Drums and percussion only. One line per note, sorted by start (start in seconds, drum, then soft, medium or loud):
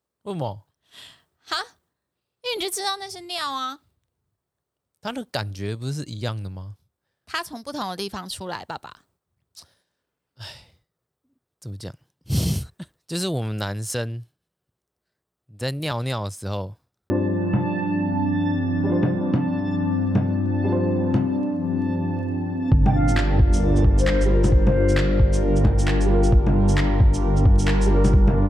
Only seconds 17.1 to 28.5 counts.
17.53 low bongo soft
19.03 low bongo medium
19.34 low bongo soft
20.15 low bongo medium
21.14 low bongo soft
22.72 kick loud
22.86 low bongo medium
23.08 shaker medium
23.17 clap loud
23.39 kick loud
23.54 shaker medium
23.76 shaker soft
23.84 kick loud
23.99 shaker medium
24.08 clap loud
24.22 shaker soft
24.44 low bongo medium
24.44 shaker medium
24.52 kick loud
24.67 low bongo medium
24.89 shaker medium
24.97 clap loud
25.20 kick loud
25.33 shaker medium
25.56 shaker soft
25.64 kick loud
25.64 low bongo medium
25.79 shaker medium
25.88 clap loud
26.01 shaker soft
26.24 shaker medium
26.32 kick loud
26.46 low bongo soft
26.69 shaker medium
26.78 clap loud
27.00 kick loud
27.14 shaker medium
27.37 shaker soft
27.46 kick loud
27.59 shaker medium
27.68 clap loud
27.82 shaker soft
28.05 low bongo medium
28.05 shaker medium
28.13 kick loud
28.27 low bongo soft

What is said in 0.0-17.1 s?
为什么？哈？因为你就知道那是尿啊。它的感觉不是一样的吗？它从不同的地方出来，爸爸。哎，怎么讲？就是我们男生，你在尿尿的时候，